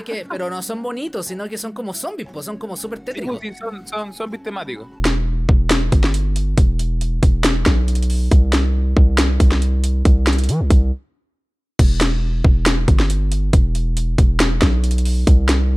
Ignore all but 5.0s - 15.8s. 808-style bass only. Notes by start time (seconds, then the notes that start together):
Already playing: E1
5.49 E1
5.92 G1
6.58 E1
7.23 E1
7.66 B1
8.31 C2
8.97 C2
9.40 C2
10.05 C2
10.49 E3
10.60 C2
10.70 C2
11.79 E1
12.44 E1
12.88 G1
13.53 E1
14.18 E1
14.62 B1
15.27 C2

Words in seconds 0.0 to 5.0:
Que, pero no son bonitos, sino que son como zombies, pues son como súper tétricos. pues, sí, son, son zombies temáticos.